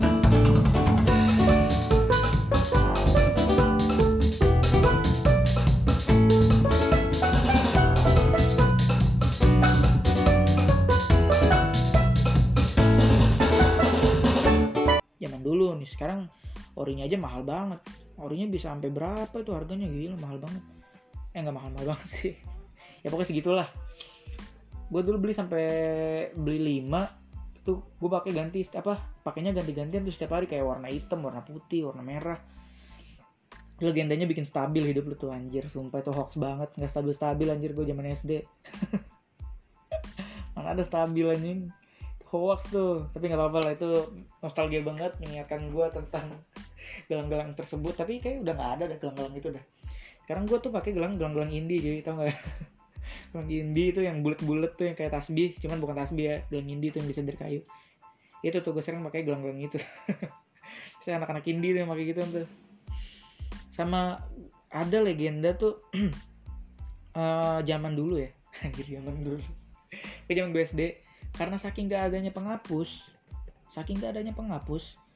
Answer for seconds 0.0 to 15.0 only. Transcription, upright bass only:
0.24 A1
0.66 E2
0.86 D2
1.08 D2
1.70 A1
1.91 A1
2.75 G1
3.38 D2
3.58 D2
4.42 E1
5.05 B1
5.25 B1
6.09 A1
6.71 E2
6.92 E2
7.75 E1
8.38 B1
8.59 B1
9.43 B1
10.06 F#2
10.27 F#2
11.10 E2
11.73 B1
11.94 B1
12.78 A1
13.40 E2
13.61 E2
14.44 D2

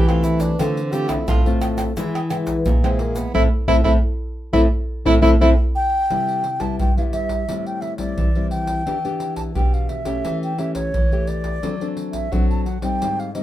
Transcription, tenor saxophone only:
0.08 F4
0.24 E4
0.40 D4
0.60 C4
0.92 G4
1.09 E4
1.29 F4
2.84 C4
3.00 A#3
3.16 B3
3.35 E4
3.68 E4
3.85 E4
4.53 E4
5.06 E4
5.23 E4
5.41 E4

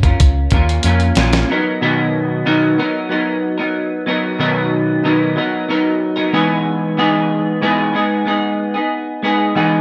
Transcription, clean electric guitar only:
0.04 C#4 F4 A#4
0.52 A#3 C#4 F4 A#4
0.84 A#3 C#4 F4 A#4
1.17 A#3 C#4 F4 A#4
1.50 F#3 B3 D#4 A#4
1.81 B2 D#3 F#3 B3 D#4 A#4
2.45 B2 D#3 F#3 B3 D#4 A#4
2.77 F#3 B3 D#4 A#4
3.09 F#3 B3 D#4 A#4
3.58 F#3 B3 D#4 A#4
4.06 F#3 B3 D#4 A#4
4.39 B2 D#3 F#3 B3 D#4 A#4
5.03 B2 D#3 F#3 B3 D#4 A#4
5.36 F#3 B3 D#4 A#4
5.68 F#3 B3 D#4 A#4
6.16 F#3 B3 D#4 A#4
6.33 E3 G#3 B3 D#4 G#4
6.97 E3 G#3 B3 D#4 G#4
7.62 E3 G#3 B3 D#4 G#4
7.94 G#3 B3 D#4 G#4
8.26 G#3 B3 D#4 G#4
8.74 B3 D#4 G#4
9.23 G#3 B3 D#4 G#4
9.55 E3 G#3 B3 D#4 G#4

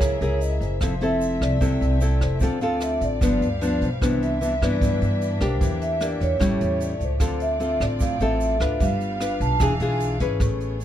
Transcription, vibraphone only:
Already playing: C#5
0.42 D#5
0.63 C5
1.03 E5
1.42 D5
2.23 C5
2.62 F5
2.83 E5
3.04 D5
3.65 D5
3.84 C5
4.23 E5
4.64 D5
5.44 C5
5.83 E5
6.02 D5
6.22 C#5
6.83 D5
7.04 C5
7.42 E5
7.82 D5
8.02 F5
8.22 E5
8.81 F5
9.42 A5
9.61 G#5

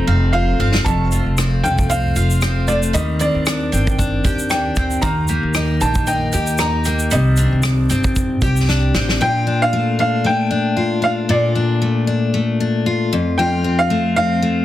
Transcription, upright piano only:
0.33 F5
0.84 A5
1.63 G5
1.90 F5
2.68 D5
2.94 D#5
3.21 D5
4.50 G5
5.02 A#5
5.81 A5
6.07 G5
6.60 A#5
7.12 D#5
9.22 G5
9.62 F5
10.00 F5
10.26 G5
11.04 F5
11.30 D5
13.38 G5
13.79 F5
14.16 F5

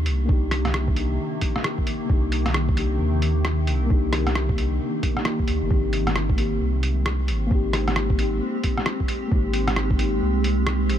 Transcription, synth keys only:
Already playing: A#3 D4 D#4 G4
0.25 A#3 D4
0.30 D#4 G4
0.93 A#3 D4
0.98 D#4 G4
2.06 A#3 D4
2.11 D#4 G4
2.76 A#3 D4 D#4 G4
3.86 A#3 D4
3.91 D#4 G4
4.54 A#3 D4
4.59 D#4 G4
5.14 A#3 D4 D#4 G4
5.24 A#3 D4 D#4 G4
5.67 A#3 C4
5.72 D#4 G4
6.36 A#3 C4 D#4 G4
7.47 A#3 C4
7.52 D#4 G4
8.14 A#3 C4
8.20 D#4 G4
9.27 A#3 C4
9.33 D#4 G4
9.97 A#3 C4 D#4
10.02 G4

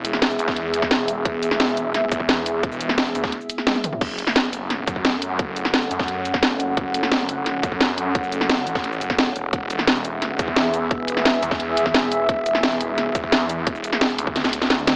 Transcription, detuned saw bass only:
Already playing: E1
0.22 E1
0.39 E2
0.91 E1
1.25 E1
1.60 E1
2.12 E2
2.63 E1
2.98 E1
3.15 D2
4.01 F#1
4.36 F#1
4.87 F#2
5.39 F#1
5.74 F#1
5.91 F#2
6.43 F#1
6.77 F#1
7.12 F#1
7.63 F#2
8.15 F#1
8.49 F#1
8.67 A1
9.01 F#1
9.36 E1
9.53 E1
9.87 E1
10.39 E2
10.91 E1
11.25 E1
11.43 E2
11.94 E1
12.29 E1
12.63 E1
13.15 E2
13.67 E1
14.01 E1
14.18 D2

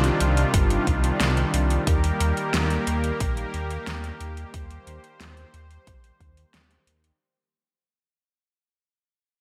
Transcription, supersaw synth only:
Already playing: C3 D#3 G3 D4 F4
1.87 A#3 G4 A#4
4.54 C5

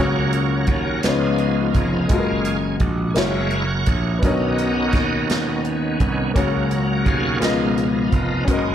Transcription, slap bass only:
Already playing: C#2
0.68 D#2
1.04 C#2
1.75 F1
2.10 F#1
2.80 A#1
3.16 F#1
3.88 A#1
4.23 B1
4.94 D#2
6.00 C2
6.36 C#2
7.06 D#2
7.42 C#2
8.13 F1
8.48 F#1

